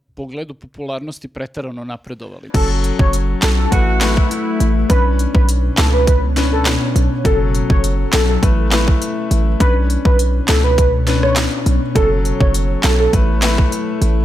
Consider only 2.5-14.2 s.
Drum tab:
CC |x---------------|----------------|----------------|----------------|
HH |x-x-x-x-x-x-x-x-|x-x-x-x-x-x-x-x-|x-x-x-x-x-x-x-x-|x-x-x-x-x-x-x-x-|
CP |------x---x-----|------x-----x---|------x---x-----|------x-----x---|
SD |------o---o-----|------o---o-o---|------o---o-----|------o---oro---|
BD |o--o----o--o----|o--o----o-------|o--o----o--o----|o--o----o-------|

CC |----------------|
HH |x-x-x-x-x-x-x-x-|
CP |------x---x-----|
SD |------o---o-----|
BD |o--o----o--o----|